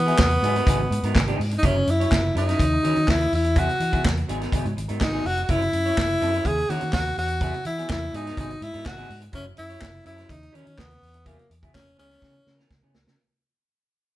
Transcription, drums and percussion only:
0.08 closed hi-hat
0.19 kick, snare, clap
0.31 closed hi-hat
0.44 closed hi-hat
0.56 closed hi-hat
0.67 kick, closed hi-hat
0.92 closed hi-hat
1.03 closed hi-hat
1.15 kick, snare, clap
1.27 closed hi-hat
1.41 open hi-hat
1.51 closed hi-hat
1.63 kick, closed hi-hat
1.87 closed hi-hat
2.01 closed hi-hat
2.12 kick, snare, clap
2.36 closed hi-hat
2.49 snare, closed hi-hat
2.59 kick, closed hi-hat
2.84 closed hi-hat
2.96 closed hi-hat
3.08 kick, snare, clap
3.20 closed hi-hat
3.33 open hi-hat
3.44 closed hi-hat
3.56 kick, closed hi-hat
3.69 closed hi-hat
3.80 closed hi-hat
3.93 kick, closed hi-hat
4.05 kick, snare, clap
4.17 closed hi-hat
4.29 closed hi-hat
4.41 snare, closed hi-hat
4.52 kick, closed hi-hat
4.65 closed hi-hat
4.78 closed hi-hat
4.89 closed hi-hat
5.01 kick, snare, clap
5.26 open hi-hat
5.37 closed hi-hat
5.49 kick, closed hi-hat
5.62 closed hi-hat
5.73 closed hi-hat
5.86 closed hi-hat
5.98 kick, snare, clap
6.22 closed hi-hat
6.34 closed hi-hat
6.45 kick, closed hi-hat
6.58 closed hi-hat
6.70 closed hi-hat
6.81 closed hi-hat
6.93 kick, snare, clap
7.17 open hi-hat
7.28 closed hi-hat
7.41 kick, closed hi-hat
7.54 closed hi-hat
7.65 closed hi-hat
7.79 closed hi-hat
7.90 kick, snare, clap
8.14 closed hi-hat
8.27 snare, closed hi-hat
8.37 kick, closed hi-hat
8.50 closed hi-hat
8.62 closed hi-hat
8.74 closed hi-hat
8.86 kick, snare, clap
8.98 closed hi-hat
9.10 open hi-hat
9.21 closed hi-hat
9.33 kick, closed hi-hat
9.57 closed hi-hat
9.70 closed hi-hat
9.81 kick, snare, clap
10.06 closed hi-hat
10.18 snare, closed hi-hat
10.29 kick, closed hi-hat
10.43 closed hi-hat
10.55 closed hi-hat
10.67 closed hi-hat
10.78 kick, snare, clap
10.91 closed hi-hat
11.03 open hi-hat
11.14 closed hi-hat
11.26 kick, closed hi-hat
11.39 closed hi-hat
11.51 closed hi-hat
11.63 kick, closed hi-hat
11.75 kick, snare, clap
11.87 closed hi-hat
11.99 closed hi-hat
12.11 snare, closed hi-hat
12.22 kick, snare
12.47 snare
12.59 snare
12.71 kick, snare
12.94 snare
13.07 snare

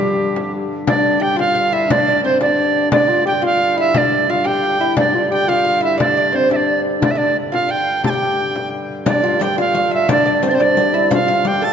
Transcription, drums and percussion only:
0.02 frame drum
0.36 frame drum
0.87 frame drum
1.05 frame drum
1.39 frame drum
1.56 frame drum
1.90 frame drum
2.07 frame drum
2.41 frame drum
2.58 frame drum
2.92 frame drum
3.09 frame drum
3.43 frame drum
3.60 frame drum
3.94 frame drum
4.11 frame drum
4.45 frame drum
4.63 frame drum
4.80 frame drum
4.97 frame drum
5.14 frame drum
5.49 frame drum
5.66 frame drum
6.00 frame drum
6.17 frame drum
6.51 frame drum
6.68 frame drum
7.02 frame drum
7.20 frame drum
7.54 frame drum
7.70 frame drum
8.04 frame drum
8.56 frame drum
8.72 frame drum
8.89 frame drum
9.06 riq, frame drum
9.24 frame drum
9.41 riq
9.58 riq, frame drum
9.74 riq, frame drum
10.09 riq, frame drum
10.26 frame drum
10.43 riq
10.60 riq, frame drum
10.77 riq, frame drum
11.11 riq, frame drum
11.29 frame drum
11.45 riq
11.62 riq, frame drum

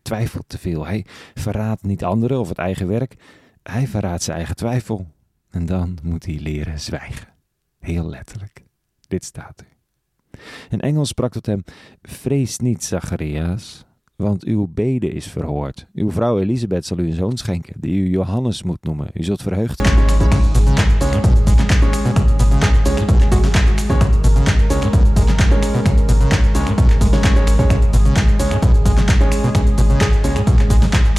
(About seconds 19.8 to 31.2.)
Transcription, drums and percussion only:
19.85 kick, clap, closed hi-hat, shaker
19.97 closed hi-hat, shaker
20.09 finger snap, snare, open hi-hat, shaker
20.20 kick, closed hi-hat, shaker
20.32 finger snap, kick, closed hi-hat, crash, shaker
20.44 closed hi-hat, shaker
20.55 open hi-hat, shaker
20.67 closed hi-hat, shaker
20.78 kick, clap, closed hi-hat, shaker
20.90 closed hi-hat, shaker
21.01 open hi-hat, shaker
21.13 finger snap, closed hi-hat, shaker
21.24 kick, closed hi-hat, shaker
21.36 closed hi-hat, shaker
21.47 kick, open hi-hat, shaker
21.59 snare, clap, closed hi-hat, shaker
21.70 kick, clap, closed hi-hat, shaker
21.82 closed hi-hat, shaker
21.93 finger snap, open hi-hat, shaker
22.05 shaker
22.16 finger snap, kick, closed hi-hat, shaker
22.28 closed hi-hat, shaker
22.39 open hi-hat, shaker
22.51 closed hi-hat, shaker
22.62 kick, clap, closed hi-hat, shaker
22.74 closed hi-hat, shaker
22.86 open hi-hat, shaker
22.97 finger snap, closed hi-hat, shaker
23.09 kick, closed hi-hat, shaker
23.21 clap, closed hi-hat, shaker
23.32 kick, open hi-hat, shaker
23.44 snare, open hi-hat, shaker
23.55 kick, clap, closed hi-hat, shaker
23.67 closed hi-hat, shaker
23.78 finger snap, open hi-hat, shaker
23.90 kick, shaker
24.01 finger snap, kick, closed hi-hat, shaker
24.13 closed hi-hat, shaker
24.24 open hi-hat, shaker
24.36 closed hi-hat, shaker
24.47 kick, clap, closed hi-hat, shaker
24.59 closed hi-hat, shaker
24.70 open hi-hat, shaker
24.82 finger snap, closed hi-hat, shaker
24.93 kick, closed hi-hat, shaker
25.05 closed hi-hat, shaker
25.16 kick, open hi-hat, shaker
25.28 snare, clap, shaker
25.39 kick, clap, closed hi-hat, shaker
25.51 closed hi-hat, shaker
25.63 finger snap, open hi-hat, shaker
25.75 shaker
25.86 finger snap, kick, closed hi-hat, shaker
25.98 closed hi-hat, shaker
26.09 open hi-hat, shaker
26.21 closed hi-hat, shaker
26.32 kick, clap, closed hi-hat, shaker
26.44 closed hi-hat, shaker
26.55 open hi-hat, shaker
26.67 finger snap, closed hi-hat, shaker
26.78 kick, closed hi-hat, shaker
26.90 clap, closed hi-hat, shaker
27.01 kick, open hi-hat, shaker
27.13 snare, open hi-hat, shaker
27.24 kick, clap, closed hi-hat, shaker
27.36 closed hi-hat, shaker
27.47 finger snap, open hi-hat, shaker
27.59 kick, shaker
27.70 finger snap, kick, closed hi-hat, shaker
27.82 closed hi-hat, shaker
27.93 open hi-hat, shaker
28.05 closed hi-hat, shaker
28.16 kick, clap, closed hi-hat, shaker
28.28 closed hi-hat, shaker
28.39 open hi-hat, shaker
28.51 finger snap, closed hi-hat, shaker
28.62 kick, closed hi-hat, shaker
28.74 closed hi-hat, shaker
28.85 kick, open hi-hat, shaker
28.97 snare, clap, closed hi-hat, shaker
29.09 kick, clap, closed hi-hat, shaker
29.21 closed hi-hat, shaker
29.32 finger snap, open hi-hat, shaker
29.44 shaker
29.55 finger snap, kick, closed hi-hat, shaker
29.67 closed hi-hat, shaker
29.78 open hi-hat, shaker
29.90 closed hi-hat, shaker
30.01 kick, clap, closed hi-hat, shaker
30.13 closed hi-hat, shaker
30.24 open hi-hat, shaker
30.36 finger snap, closed hi-hat, shaker
30.47 kick, closed hi-hat, shaker
30.59 clap, closed hi-hat, shaker
30.70 kick, open hi-hat, shaker
30.82 snare, open hi-hat, shaker
30.93 kick, clap, closed hi-hat, shaker
31.05 closed hi-hat, shaker

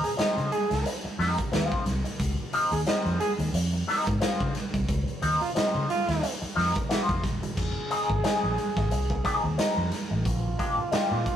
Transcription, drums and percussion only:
0.04 closed hi-hat
0.19 snare, closed hi-hat
0.38 closed hi-hat
0.52 closed hi-hat
0.71 snare, closed hi-hat
0.86 closed hi-hat
1.20 snare, open hi-hat
1.38 kick, closed hi-hat
1.53 snare, closed hi-hat
1.72 kick
1.86 snare, closed hi-hat
2.05 closed hi-hat
2.20 kick, closed hi-hat
2.53 closed hi-hat
2.72 closed hi-hat
2.87 snare, closed hi-hat
3.06 closed hi-hat
3.20 closed hi-hat
3.39 closed hi-hat
3.54 closed hi-hat
3.73 closed hi-hat
3.89 snare, open hi-hat
4.06 kick, closed hi-hat
4.21 snare, closed hi-hat
4.41 kick
4.55 snare, closed hi-hat
4.74 kick, closed hi-hat
4.88 kick, closed hi-hat
5.08 closed hi-hat
5.22 closed hi-hat
5.41 closed hi-hat
5.56 snare, closed hi-hat
5.90 closed hi-hat
6.08 snare, closed hi-hat
6.23 closed hi-hat
6.42 closed hi-hat
6.58 snare, open hi-hat
6.75 kick, closed hi-hat
6.91 snare, closed hi-hat
7.09 kick, closed hi-hat
7.24 kick, snare, closed hi-hat
7.43 closed hi-hat
7.57 kick, crash
7.91 closed hi-hat
8.10 kick
8.24 snare, closed hi-hat
8.58 closed hi-hat
8.77 kick, snare
8.91 closed hi-hat
9.10 kick
9.25 kick, snare, closed hi-hat
9.59 snare, closed hi-hat
9.92 snare, closed hi-hat
10.25 kick, closed hi-hat
10.59 kick, closed hi-hat
10.92 snare, closed hi-hat
11.26 kick, closed hi-hat

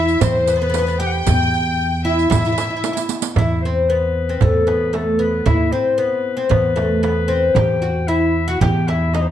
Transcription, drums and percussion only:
0.08 riq
0.21 riq, darbuka dum, frame drum
0.35 darbuka ka
0.47 riq, darbuka tek
0.74 riq, darbuka tek, frame drum
0.88 riq
1.26 riq, darbuka dum, frame drum
1.53 riq, darbuka ka
1.80 darbuka ka
2.19 riq
2.31 riq, frame drum, darbuka dum
2.45 riq, darbuka ka
2.58 riq, darbuka tek, frame drum
2.84 riq, darbuka tek, frame drum
2.97 riq, darbuka ka
3.09 riq, darbuka tek
3.22 riq, darbuka ka
3.36 frame drum, darbuka dum
4.28 darbuka ka
4.41 darbuka dum, frame drum
4.55 darbuka ka
4.68 darbuka tek, frame drum
4.94 darbuka tek, frame drum
5.46 frame drum, darbuka dum
6.00 darbuka ka
6.39 darbuka ka
6.51 frame drum, darbuka dum
6.77 darbuka tek, frame drum
7.04 darbuka tek, frame drum
7.56 darbuka dum, frame drum
8.61 darbuka dum, frame drum
8.74 darbuka ka
8.88 darbuka tek, frame drum
9.14 darbuka tek, frame drum

